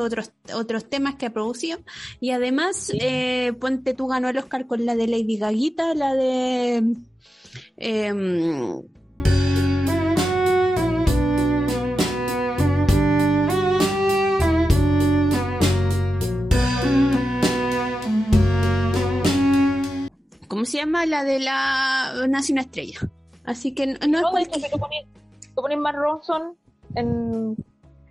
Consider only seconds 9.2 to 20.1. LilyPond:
<<
  \new Staff \with { instrumentName = "Cello" } { \time 6/8 \key b \minor \tempo 4. = 66 cis'4 e'8 fis'4 e'8 | d'4 b8 b4 d'8 | d'4 fis'8 g'4 e'8 | d'4 b8 ais4 r8 |
b8 cis'8 b4. a8 | ais4 b8 cis'4 r8 | }
  \new Staff \with { instrumentName = "Grand piano" } { \clef bass \time 6/8 \key b \minor fis8 fis8 fis8 fis8 fis8 fis8 | b8 fis'8 b8 fis'8 b8 fis'8 | g8 g8 g8 g8 g8 g8 | fis8 fis8 fis8 fis8 fis8 fis8 |
b8 fis'8 b8 fis'4. | fis8 fis8 fis8 fis4. | }
  \new Staff \with { instrumentName = "Fingered electric bass" } { \clef bass \time 6/8 \key b \minor fis,,2~ fis,,8 ais,,8 | b,,2~ b,,8 fis,,8 | g,,2~ g,,8 e,,8 | fis,,4. fis,,4 ais,,8 |
b,,2. | fis,,2. | }
  \new DrumStaff \with { instrumentName = "Drums" } \drummode { \time 6/8 <cymc bd>8 hh8 hh8 <hh sn>8 hh8 hh8 | <hh bd>8 hh8 <hh sn>8 <hh sn>8 hh8 hh8 | <hh bd>8 hh8 hh8 <hh sn>8 hh8 hh8 | <hh bd>8 hh8 <hh sn>8 <hh sn>8 hh8 hh8 |
<cymc bd>8 cymr8 cymr8 <cymr sn>8 cymr8 cymr8 | <bd cymr>8 cymr8 <cymr sn>8 <cymr sn>8 cymr8 cymr8 | }
>>